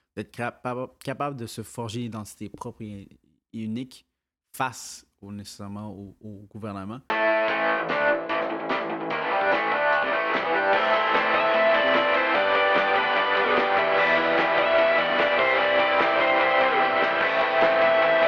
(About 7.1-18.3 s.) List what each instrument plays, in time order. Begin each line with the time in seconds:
Already playing: fingered electric bass A2, twelve-string acoustic guitar E3, overdriven electric guitar A3
7.10 twelve-string acoustic guitar C4, overdriven electric guitar E4 A4
7.48 fingered electric bass A1, overdriven electric guitar A2 E3 A3, twelve-string acoustic guitar C4 E4, kick, closed hi-hat
7.79 fingered electric bass A1, overdriven electric guitar A2 E3
7.88 fingered electric bass D2, overdriven electric guitar D3 A3 D4, twelve-string acoustic guitar E3 C4 E4, snare, closed hi-hat
8.09 fingered electric bass A1, overdriven electric guitar A2 E3, twelve-string acoustic guitar A3 C4 E4
8.29 fingered electric bass A1, overdriven electric guitar A2 E3, twelve-string acoustic guitar A3 C4 E4, kick, closed hi-hat
8.39 fingered electric bass A1, overdriven electric guitar A2 E3, snare
8.50 fingered electric bass A1, overdriven electric guitar A2 E3, twelve-string acoustic guitar A3 C4 E4
8.60 fingered electric bass A1, overdriven electric guitar A2 E3
8.69 fingered electric bass C2, overdriven electric guitar C3 G3, twelve-string acoustic guitar E3 A3 C4 E4, snare, closed hi-hat
8.80 fingered electric bass A1, overdriven electric guitar A2 E3
8.89 fingered electric bass A1, overdriven electric guitar A2 E3
9.00 fingered electric bass A1, overdriven electric guitar A2 E3
9.10 fingered electric bass D#2, twelve-string acoustic guitar A2 E3 A3 C4 E4, overdriven electric guitar D#3 A#3, kick, closed hi-hat
9.20 fingered electric bass A1, overdriven electric guitar A2 E3
9.31 fingered electric bass C2, overdriven electric guitar C3 G3
9.41 fingered electric bass G2, overdriven electric guitar G3 D4, kick
9.52 fingered electric bass A1, overdriven electric guitar A2 E3 A3, twelve-string acoustic guitar C4 E4, snare, closed hi-hat
9.71 fingered electric bass D2, overdriven electric guitar D3 A3 D4, twelve-string acoustic guitar C4 E4, kick
9.92 twelve-string acoustic guitar E3 A3 C4 E4, closed hi-hat
10.02 fingered electric bass C2, overdriven electric guitar C3 G3, kick
10.12 fingered electric bass A1, overdriven electric guitar A2 E3 A3, twelve-string acoustic guitar C4 E4
10.32 fingered electric bass C2, overdriven electric guitar C3 G3, twelve-string acoustic guitar E3 A3 C4 E4, snare, closed hi-hat
10.43 fingered electric bass E2, overdriven electric guitar E3 B3, kick
10.52 fingered electric bass G2, overdriven electric guitar G3 D4 G4
10.73 fingered electric bass A2, overdriven electric guitar A2 E3 C4 E4 A4, twelve-string acoustic guitar A3, upright piano C4 E4 A4 C5, tonewheel organ C4 E4 A4 E5, kick, crash
10.93 overdriven electric guitar A2 E3 C4 E4 A4, twelve-string acoustic guitar A3, kick, ride
11.13 fingered electric bass A2, overdriven electric guitar A2 E3 C4 E4 A4, twelve-string acoustic guitar A3, upright piano C4 E4 A4 D5, snare, ride
11.34 fingered electric bass E2, overdriven electric guitar A2 E3 C4 E4 A4, lead electric guitar E5, kick, ride
11.53 fingered electric bass A2, overdriven electric guitar A2 E3 C4 E4 A4, upright piano C4 E4 A4 C5, ride
11.73 fingered electric bass A2, overdriven electric guitar A2 E3 C4 E4 A4, twelve-string acoustic guitar A3, lead electric guitar D5, ride
11.84 fingered electric bass C3, snare
11.94 overdriven electric guitar A2 E3 C4 E4 A4, upright piano C4 E4 A4 C5, snare, ride
12.14 overdriven electric guitar A2 E3 C4 E4 A4, twelve-string acoustic guitar A3, lead electric guitar C5, ride
12.34 overdriven electric guitar G2 D3 G3 B3 D4 G4, fingered electric bass G2, upright piano B3 D4 G4 B4, tonewheel organ B3 D4 G4 D5, lead electric guitar D5, kick, ride
12.54 overdriven electric guitar G2 D3 G3 B3 D4 G4, lead electric guitar D5, kick, ride
12.75 fingered electric bass G2, overdriven electric guitar G2 D3 G3 B3 D4 G4, upright piano B3 D4 G4 B4, snare, ride
12.95 fingered electric bass D2, overdriven electric guitar G2 D3 G3 B3 D4 G4, lead electric guitar B4, kick, ride
13.16 overdriven electric guitar G2 D3 G3 B3 D4 G4, fingered electric bass G2, upright piano B3 D4 G4 B4, ride
13.36 overdriven electric guitar G2 D3 G3 B3 D4 G4, fingered electric bass G2, ride
13.45 fingered electric bass B2, snare
13.56 overdriven electric guitar G2 D3 G3 B3 D4 G4, upright piano B3 D4 G4 B4, snare, ride
13.76 overdriven electric guitar E2 B2 E3 G3 B3 E4, fingered electric bass E2, upright piano B3 E4 G4 B4, tonewheel organ B3 E4 G4 E5, kick, ride
13.97 overdriven electric guitar E2 B2 E3 G3 B3 E4, crash
14.17 overdriven electric guitar E2 B2 E3 G3 B3 E4, kick, ride
14.37 overdriven electric guitar E2 B2 E3 G3 B3 E4, fingered electric bass E2, upright piano B3 E4 G4 D5, snare, ride
14.57 fingered electric bass B1, overdriven electric guitar E2 B2 E3 G3 B3 E4, lead electric guitar E5, kick, ride
14.76 overdriven electric guitar E2 B2 E3 G3 B3 E4, fingered electric bass E2, upright piano B3 E4 G4 B4, ride
14.98 overdriven electric guitar E2 B2 E3 G3 B3 E4, fingered electric bass E2, lead electric guitar D5, ride
15.08 fingered electric bass G2
15.18 overdriven electric guitar E2 B2 E3 G3 B3 E4, upright piano B3 E4 G4 B4, snare, ride
15.38 fingered electric bass C2, overdriven electric guitar C3 E3 G3 C4 E4, upright piano C4 E4 G4 C5, tonewheel organ C4 E4 G4 E5, lead electric guitar C5, kick, crash
15.58 overdriven electric guitar C3 E3 G3 C4 E4, lead electric guitar D5
15.79 overdriven electric guitar C3 E3 G3 C4 E4, lead electric guitar D5, kick, ride
15.99 fingered electric bass C2, overdriven electric guitar C3 E3 G3 C4 E4, upright piano C4 E4 G4 D5, snare, ride
16.19 fingered electric bass G2, overdriven electric guitar C3 E3 G3 C4 E4, lead electric guitar C5, kick, ride
16.39 fingered electric bass C2, overdriven electric guitar C3 E3 G3 C4 E4, upright piano C4 E4 G4 C5, ride
16.60 fingered electric bass C2, overdriven electric guitar C3 E3 G3 C4 E4, ride
16.70 fingered electric bass E2
16.80 overdriven electric guitar C3 E3 G3 C4 E4, upright piano C4 E4 G4 C5, kick
16.91 mid tom
17.00 overdriven electric guitar C3 E3 G3 C4 E4, snare
17.11 floor tom
17.20 fingered electric bass A1, overdriven electric guitar A2 E3 A3 C4 E4, upright piano C4 E4 A4 C5, tonewheel organ C4 E4 A4 E5, kick, crash
17.41 overdriven electric guitar A2 E3 A3 C4 E4, kick, ride
17.61 fingered electric bass A1, overdriven electric guitar A2 E3 A3 C4 E4, upright piano C4 E4 A4 C5, snare, ride
17.82 fingered electric bass E2, overdriven electric guitar A2 E3 A3 C4 E4, lead electric guitar E5, kick, ride
18.01 fingered electric bass A1, overdriven electric guitar A2 E3 A3 C4 E4, upright piano C4 E4 A4 C5, ride
18.21 fingered electric bass A1, overdriven electric guitar A2 E3 A3 C4 E4, lead electric guitar D5, ride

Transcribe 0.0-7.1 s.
d'être capable, capable de se forger une identité propre et, unique face au, nécessairement au, au gouvernement.